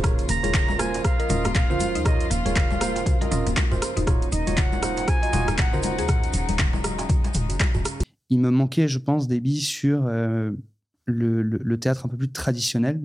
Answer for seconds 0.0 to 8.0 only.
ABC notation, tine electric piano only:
X:1
M:4/4
L:1/16
Q:"Swing 16ths" 1/4=119
K:Ebdor
V:1 name="Tine electric piano"
[FBd]2 z [FBd]3 [FBc]3 [FBe] [FBe] z2 [FBc]3 | [FBd]2 z [FBd]3 [FBc]3 [FBe] [FBe] z2 [FBc]3 | [FGd]2 z [FGd]3 [FGc]3 [FGe] [FGe] z2 [FGc]3 | z16 |]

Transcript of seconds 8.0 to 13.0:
Il me manquait, je pense, des billes sur euh, le, théâtre un peu plus traditionnel.